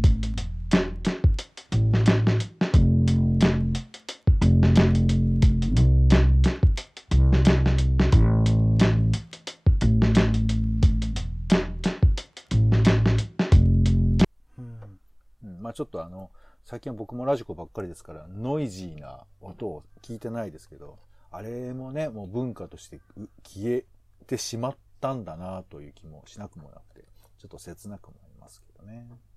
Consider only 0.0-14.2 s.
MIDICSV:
0, 0, Header, 1, 3, 480
1, 0, Start_track
1, 0, Key_signature, 0, "minor"
1, 0, Tempo, 674157
1, 26, Time_signature, 4, 2, 24, 8
1, 10144, End_track
2, 0, Start_track
2, 0, Title_t, "Upright bass"
2, 0, Program_c, 0, 32
2, 0, Note_on_c, 0, 33, 88
2, 269, Note_off_c, 0, 33, 0
2, 269, Note_on_c, 0, 28, 89
2, 727, Note_off_c, 0, 28, 0
2, 1225, Note_on_c, 0, 33, 80
2, 1685, Note_off_c, 0, 33, 0
2, 1949, Note_on_c, 0, 29, 92
2, 2647, Note_off_c, 0, 29, 0
2, 3142, Note_on_c, 0, 29, 98
2, 4107, Note_off_c, 0, 29, 0
2, 4107, Note_on_c, 0, 36, 91
2, 4566, Note_off_c, 0, 36, 0
2, 5064, Note_on_c, 0, 36, 88
2, 5765, Note_off_c, 0, 36, 0
2, 5785, Note_on_c, 0, 33, 92
2, 6485, Note_off_c, 0, 33, 0
2, 6991, Note_on_c, 0, 33, 93
2, 7949, Note_off_c, 0, 33, 0
2, 7949, Note_on_c, 0, 28, 91
2, 8407, Note_off_c, 0, 28, 0
2, 8910, Note_on_c, 0, 33, 77
2, 9368, Note_off_c, 0, 33, 0
2, 9625, Note_on_c, 0, 29, 93
2, 10144, Note_off_c, 0, 29, 0
2, 10144, End_track
3, 0, Start_track
3, 0, Title_t, "Drums"
3, 28, Note_on_c, 9, 36, 111
3, 28, Note_on_c, 9, 42, 90
3, 99, Note_off_c, 9, 36, 0
3, 99, Note_off_c, 9, 42, 0
3, 163, Note_on_c, 9, 42, 48
3, 235, Note_off_c, 9, 42, 0
3, 267, Note_on_c, 9, 42, 66
3, 338, Note_off_c, 9, 42, 0
3, 507, Note_on_c, 9, 42, 81
3, 520, Note_on_c, 9, 38, 121
3, 578, Note_off_c, 9, 42, 0
3, 591, Note_off_c, 9, 38, 0
3, 745, Note_on_c, 9, 42, 68
3, 758, Note_on_c, 9, 38, 50
3, 816, Note_off_c, 9, 42, 0
3, 829, Note_off_c, 9, 38, 0
3, 882, Note_on_c, 9, 36, 87
3, 954, Note_off_c, 9, 36, 0
3, 987, Note_on_c, 9, 42, 86
3, 1058, Note_off_c, 9, 42, 0
3, 1121, Note_on_c, 9, 42, 43
3, 1192, Note_off_c, 9, 42, 0
3, 1226, Note_on_c, 9, 42, 61
3, 1297, Note_off_c, 9, 42, 0
3, 1378, Note_on_c, 9, 38, 36
3, 1449, Note_off_c, 9, 38, 0
3, 1466, Note_on_c, 9, 42, 78
3, 1478, Note_on_c, 9, 38, 114
3, 1537, Note_off_c, 9, 42, 0
3, 1550, Note_off_c, 9, 38, 0
3, 1615, Note_on_c, 9, 38, 56
3, 1686, Note_off_c, 9, 38, 0
3, 1710, Note_on_c, 9, 42, 65
3, 1781, Note_off_c, 9, 42, 0
3, 1858, Note_on_c, 9, 38, 58
3, 1929, Note_off_c, 9, 38, 0
3, 1948, Note_on_c, 9, 36, 114
3, 1948, Note_on_c, 9, 42, 91
3, 2019, Note_off_c, 9, 36, 0
3, 2019, Note_off_c, 9, 42, 0
3, 2189, Note_on_c, 9, 42, 73
3, 2261, Note_off_c, 9, 42, 0
3, 2425, Note_on_c, 9, 42, 88
3, 2438, Note_on_c, 9, 38, 108
3, 2496, Note_off_c, 9, 42, 0
3, 2509, Note_off_c, 9, 38, 0
3, 2669, Note_on_c, 9, 42, 71
3, 2740, Note_off_c, 9, 42, 0
3, 2806, Note_on_c, 9, 42, 42
3, 2877, Note_off_c, 9, 42, 0
3, 2909, Note_on_c, 9, 42, 89
3, 2980, Note_off_c, 9, 42, 0
3, 3042, Note_on_c, 9, 36, 91
3, 3114, Note_off_c, 9, 36, 0
3, 3147, Note_on_c, 9, 42, 64
3, 3218, Note_off_c, 9, 42, 0
3, 3296, Note_on_c, 9, 38, 44
3, 3367, Note_off_c, 9, 38, 0
3, 3386, Note_on_c, 9, 42, 88
3, 3398, Note_on_c, 9, 38, 112
3, 3457, Note_off_c, 9, 42, 0
3, 3470, Note_off_c, 9, 38, 0
3, 3524, Note_on_c, 9, 42, 46
3, 3595, Note_off_c, 9, 42, 0
3, 3626, Note_on_c, 9, 42, 69
3, 3697, Note_off_c, 9, 42, 0
3, 3861, Note_on_c, 9, 42, 88
3, 3864, Note_on_c, 9, 36, 109
3, 3932, Note_off_c, 9, 42, 0
3, 3935, Note_off_c, 9, 36, 0
3, 4002, Note_on_c, 9, 42, 45
3, 4074, Note_off_c, 9, 42, 0
3, 4105, Note_on_c, 9, 42, 73
3, 4176, Note_off_c, 9, 42, 0
3, 4345, Note_on_c, 9, 42, 86
3, 4358, Note_on_c, 9, 38, 116
3, 4416, Note_off_c, 9, 42, 0
3, 4429, Note_off_c, 9, 38, 0
3, 4584, Note_on_c, 9, 42, 68
3, 4597, Note_on_c, 9, 38, 50
3, 4655, Note_off_c, 9, 42, 0
3, 4668, Note_off_c, 9, 38, 0
3, 4719, Note_on_c, 9, 36, 92
3, 4790, Note_off_c, 9, 36, 0
3, 4822, Note_on_c, 9, 42, 86
3, 4894, Note_off_c, 9, 42, 0
3, 4960, Note_on_c, 9, 42, 42
3, 5031, Note_off_c, 9, 42, 0
3, 5064, Note_on_c, 9, 42, 61
3, 5136, Note_off_c, 9, 42, 0
3, 5216, Note_on_c, 9, 38, 36
3, 5287, Note_off_c, 9, 38, 0
3, 5304, Note_on_c, 9, 42, 81
3, 5317, Note_on_c, 9, 38, 114
3, 5376, Note_off_c, 9, 42, 0
3, 5388, Note_off_c, 9, 38, 0
3, 5452, Note_on_c, 9, 38, 52
3, 5523, Note_off_c, 9, 38, 0
3, 5542, Note_on_c, 9, 42, 70
3, 5613, Note_off_c, 9, 42, 0
3, 5692, Note_on_c, 9, 38, 59
3, 5764, Note_off_c, 9, 38, 0
3, 5784, Note_on_c, 9, 42, 96
3, 5786, Note_on_c, 9, 36, 114
3, 5855, Note_off_c, 9, 42, 0
3, 5857, Note_off_c, 9, 36, 0
3, 6024, Note_on_c, 9, 42, 72
3, 6095, Note_off_c, 9, 42, 0
3, 6263, Note_on_c, 9, 42, 94
3, 6276, Note_on_c, 9, 38, 109
3, 6334, Note_off_c, 9, 42, 0
3, 6347, Note_off_c, 9, 38, 0
3, 6505, Note_on_c, 9, 42, 69
3, 6576, Note_off_c, 9, 42, 0
3, 6643, Note_on_c, 9, 42, 44
3, 6714, Note_off_c, 9, 42, 0
3, 6744, Note_on_c, 9, 42, 95
3, 6815, Note_off_c, 9, 42, 0
3, 6882, Note_on_c, 9, 36, 92
3, 6953, Note_off_c, 9, 36, 0
3, 6986, Note_on_c, 9, 42, 60
3, 7057, Note_off_c, 9, 42, 0
3, 7134, Note_on_c, 9, 38, 45
3, 7205, Note_off_c, 9, 38, 0
3, 7227, Note_on_c, 9, 42, 82
3, 7240, Note_on_c, 9, 38, 109
3, 7298, Note_off_c, 9, 42, 0
3, 7311, Note_off_c, 9, 38, 0
3, 7363, Note_on_c, 9, 42, 45
3, 7434, Note_off_c, 9, 42, 0
3, 7470, Note_on_c, 9, 42, 66
3, 7542, Note_off_c, 9, 42, 0
3, 7708, Note_on_c, 9, 42, 90
3, 7709, Note_on_c, 9, 36, 110
3, 7779, Note_off_c, 9, 42, 0
3, 7780, Note_off_c, 9, 36, 0
3, 7845, Note_on_c, 9, 42, 49
3, 7916, Note_off_c, 9, 42, 0
3, 7947, Note_on_c, 9, 42, 72
3, 8018, Note_off_c, 9, 42, 0
3, 8186, Note_on_c, 9, 42, 84
3, 8199, Note_on_c, 9, 38, 115
3, 8257, Note_off_c, 9, 42, 0
3, 8270, Note_off_c, 9, 38, 0
3, 8428, Note_on_c, 9, 42, 70
3, 8441, Note_on_c, 9, 38, 52
3, 8499, Note_off_c, 9, 42, 0
3, 8512, Note_off_c, 9, 38, 0
3, 8562, Note_on_c, 9, 36, 93
3, 8634, Note_off_c, 9, 36, 0
3, 8669, Note_on_c, 9, 42, 92
3, 8740, Note_off_c, 9, 42, 0
3, 8806, Note_on_c, 9, 42, 42
3, 8877, Note_off_c, 9, 42, 0
3, 8907, Note_on_c, 9, 42, 58
3, 8979, Note_off_c, 9, 42, 0
3, 9057, Note_on_c, 9, 38, 33
3, 9128, Note_off_c, 9, 38, 0
3, 9147, Note_on_c, 9, 42, 85
3, 9160, Note_on_c, 9, 38, 115
3, 9219, Note_off_c, 9, 42, 0
3, 9231, Note_off_c, 9, 38, 0
3, 9295, Note_on_c, 9, 38, 55
3, 9366, Note_off_c, 9, 38, 0
3, 9386, Note_on_c, 9, 42, 70
3, 9457, Note_off_c, 9, 42, 0
3, 9536, Note_on_c, 9, 38, 56
3, 9607, Note_off_c, 9, 38, 0
3, 9626, Note_on_c, 9, 42, 89
3, 9627, Note_on_c, 9, 36, 116
3, 9697, Note_off_c, 9, 42, 0
3, 9698, Note_off_c, 9, 36, 0
3, 9866, Note_on_c, 9, 42, 68
3, 9938, Note_off_c, 9, 42, 0
3, 10107, Note_on_c, 9, 42, 89
3, 10120, Note_on_c, 9, 38, 113
3, 10144, Note_off_c, 9, 38, 0
3, 10144, Note_off_c, 9, 42, 0
3, 10144, End_track
0, 0, End_of_file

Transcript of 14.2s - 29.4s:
うん。うん。まあ、ちょっとあの、最近は僕もラジコばっかりですから、ノイジーな音を聞いてないですけど、あれもね、もう文化としてう消えてしまったんだなという気もしなくもなくて、ちょっと切なくもありますけどね。